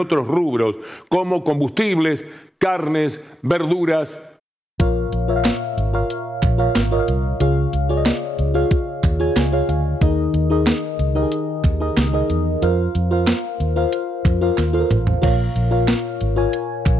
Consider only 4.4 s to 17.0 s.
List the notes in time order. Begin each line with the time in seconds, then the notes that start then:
4.80 A#1 A#2 F4 A#4 C#5 F5, kick, closed hi-hat
5.12 A#1, closed hi-hat
5.28 F4 A#4 C#5 E5
5.36 F5
5.44 snare, clap, closed hi-hat
5.77 G#1, closed hi-hat
5.93 F4 A#4 C#5 F5
6.10 closed hi-hat
6.43 A#1, kick, clap, closed hi-hat
6.58 F4 A#4 C#5 F5
6.75 G#1, snare, clap, closed hi-hat
6.91 F4 A#4 C#5 D#5
6.99 F5
7.08 C2, closed hi-hat
7.40 C#2 C#3 F4 G#4 C#5 F5, closed hi-hat
7.73 C#2, closed hi-hat
7.89 F4 G#4 C#5 D5
7.97 D#5
8.06 snare, clap, closed hi-hat
8.39 C#2, closed hi-hat
8.54 F4 G#4 C#5 F5
8.71 kick, closed hi-hat
9.03 D#2, kick, clap, closed hi-hat
9.20 F4 G#4 C#5 G#5
9.36 C#2 G#5, snare, clap, closed hi-hat
9.52 F4 G#4 C#5 F5
9.69 D2 F5, closed hi-hat
10.01 D#2 D#3 D#4 G#4 A#4 D#5, kick, closed hi-hat
10.34 D#2, closed hi-hat
10.50 D#4 G#4 A#4 D#5
10.66 snare, clap, closed hi-hat
10.99 C#2, closed hi-hat
11.15 D#4 G4 A#4 D#5
11.22 G#4
11.32 closed hi-hat
11.64 D#2, kick, clap, closed hi-hat
11.80 D#4 G#4 A#4 D#5
11.97 C#2, snare, clap, closed hi-hat
12.13 D#4 G#4 A#4 D#5
12.30 E2, closed hi-hat
12.62 F2 F4 A#4 C5 F5, closed hi-hat
12.95 F2, closed hi-hat
13.11 F4 A#4 C5 F5
13.27 snare, clap, closed hi-hat
13.60 D#2, closed hi-hat
13.76 F4 A#4 C5 F5
13.93 closed hi-hat
14.25 F2, kick, clap, closed hi-hat
14.41 F4 A#4 C5 F5
14.58 D#2, snare, clap, closed hi-hat
14.73 F4 A4 C5 F5
14.80 A#4
14.91 A1, closed hi-hat, mid tom
15.07 floor tom
15.22 A#1 A#2 F4 A#4 C#5 F5, kick, crash
15.56 A#1, closed hi-hat
15.71 F4 A#4 C#5 F5
15.88 snare, clap, closed hi-hat
16.21 G#1, closed hi-hat
16.36 F4 A#4 C#5 G#5
16.53 closed hi-hat
16.86 A#1, kick, clap, closed hi-hat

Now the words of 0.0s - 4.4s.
otros rubros, como combustibles, carnes, verduras